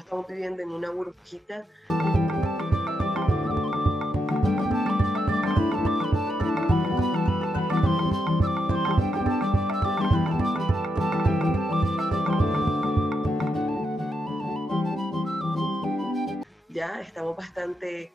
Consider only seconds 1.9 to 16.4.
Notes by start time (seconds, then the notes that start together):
Already playing: B3 G4 A4 B4 D5 E5
1.90 G4 A5
2.00 E3 G3 B3 G4, bodhran
2.07 bodhran
2.12 C3 E3 G3 C4 G4 G5, bodhran
2.22 bodhran
2.28 E3 G3 C4 G4, bodhran
2.32 G4 G5
2.37 G3 C4, bodhran
2.43 A4 A5, bodhran
2.57 E3 G3 C4 G4 D5 D6, bodhran
2.72 D5 D6, bodhran
2.87 E5 E6, bodhran
2.98 E3 G3 C4 G4 D5 D6, bodhran
3.14 E3 G3 C4 G4 C5 C6, bodhran
3.22 bodhran
3.28 D2 A2 D3 A3 D4 F#4 D5 D6, bodhran
3.36 bodhran
3.43 D3 A3 D4 F#4 E6
3.49 D3 A3 D4 F#4 D6, bodhran
3.57 bodhran
3.64 C6
3.68 D3 D6
3.73 A3 D4 F#4, bodhran
3.86 bodhran
4.01 bodhran
4.13 D3 A3 D4 F#4, bodhran
4.28 D3 A3 D4 F#4, bodhran
4.36 bodhran
4.43 G3 A3 B3 D4 G4 G5, bodhran
4.50 bodhran
4.57 G3 A3 B3 D4 G4, bodhran
4.61 D4 G5
4.65 A3 B3, bodhran
4.71 A4 A5, bodhran
4.85 G3 A3 B3 D4 D5, bodhran
4.90 D6
4.99 D5, bodhran
5.04 D6
5.15 E5 E6, bodhran
5.27 G3 A3 B3 D4 D5 D6, bodhran
5.43 G3 A3 B3 D4 C5 C6, bodhran
5.51 bodhran
5.55 F#3 A3 D4 E4 B4 B5, bodhran
5.65 bodhran
5.69 F#3 A3 D4 E4 A4, bodhran
5.75 E4 A5, bodhran
5.79 A3 D4
5.85 D5 D6, bodhran
6.00 F#3 A3 D4 E4 B4, bodhran
6.04 B5
6.12 A4 A5, bodhran
6.27 B4 B5
6.40 F#3 A3 D4 E4 A4, bodhran
6.44 B5
6.49 A5
6.55 F#3 A3 D4 E4, bodhran
6.63 bodhran
6.69 E3 G3 B3 F#4 B4 B5, bodhran
6.77 bodhran
6.84 E3 G3 B3 F#4, bodhran
6.90 G3 B3 F#4, bodhran
6.97 B4, bodhran
7.01 B5
7.12 E3 G3 B3 F#4 A4, bodhran
7.16 A5
7.25 B4 B5, bodhran
7.41 A4 A5, bodhran
7.53 E3 G3 B3 F#4 B4, bodhran
7.59 B5
7.69 E3 G3 B3 F#4 D5 D6, bodhran
7.77 bodhran
7.82 C3 E3 G3 C4 G4 C5, bodhran
7.86 C6
7.97 E3 G3 C4 G4, bodhran
8.03 G3 C4 G4, bodhran
8.11 C5 C6, bodhran
8.26 E3 G3 C4 G4, bodhran
8.40 D5 E6, bodhran
8.47 D6
8.57 bodhran
8.68 E3 G3 C4 G4 C5 D6, bodhran
8.75 C6
8.85 E3 G3 C4 G4 A4, bodhran
8.91 bodhran
8.98 G3 B3 D4 G4 G5, bodhran
9.06 bodhran
9.12 G3 B3 D4 G4 G5, bodhran
9.18 B3 D4 G4, bodhran
9.26 A4 A5, bodhran
9.41 G3 B3 D4 G4 D5 D6, bodhran
9.54 D5 D6, bodhran
9.69 E5 E6, bodhran
9.82 G3 B3 D4 G4 D5 D6, bodhran
9.97 G3 B3 D4 G4 C5 C6, bodhran
10.05 bodhran
10.10 E3 G3 B3 G4 B4, bodhran
10.15 B5
10.19 bodhran
10.25 E3 G3 B3 G4 A4, bodhran
10.31 G3 B3 G4 A5, bodhran
10.39 D5, bodhran
10.44 D6
10.54 E3 G3 B3 G4 B4, bodhran
10.60 B5
10.68 A4, bodhran
10.73 A5
10.85 bodhran
10.95 E3 G3 B3 A4, bodhran
10.99 G4 A5
11.11 E3 G3 B3 G4 A4, bodhran
11.20 bodhran
11.25 C3 E3 G3 C4 G4 G5, bodhran
11.40 E3 G3 C4 G4, bodhran
11.44 G4 G5
11.48 G3 C4, bodhran
11.54 A4 A5, bodhran
11.69 E3 G3 C4 G4 D5 D6
11.82 D5 D6, bodhran
11.98 E5 E6, bodhran
12.10 E3 G3 C4 G4 D5 D6, bodhran
12.25 E3 G3 C4 G4 C5, bodhran
12.30 C6, bodhran
12.39 D2 A2 D3 A3 D4 F#4 D5 D6, bodhran
12.47 bodhran
12.53 D3 A3 D4 F#4, bodhran
12.61 D3 A3 D4 F#4, bodhran
12.67 bodhran
12.82 D3 A3 D4 F#4, bodhran
12.97 bodhran
13.12 bodhran
13.23 D3 A3 D4 F#4, bodhran
13.39 D3 A3 D4 F#4, bodhran
13.47 bodhran
13.53 D2 A2 D3 A3 D4 F#4 F#5
13.69 A5
13.76 D3 A3 D4 F#4
13.84 F#5
13.98 D3 A3 D4 F#4 F#5
14.12 A5
14.27 D3 A3 D4 F#4 B5
14.40 D3 A3 D4 F#4 A5
14.47 D3 A3 D4 F#4
14.56 B5
14.68 E3 G3 C4 G4 C6
14.85 A5
14.91 G3 C4 G4
14.97 B5
15.12 E3 G3 C4 G4 C6
15.26 E6
15.40 E3 G3 C4 G4 D6
15.54 E3 G3 C4 G4 C6
15.61 G3 C4 G4
15.82 G3 B3 D4 G4 G5
15.98 B5
16.03 B3 D4 G4
16.14 G5
16.26 G3 B3 D4 G4 G5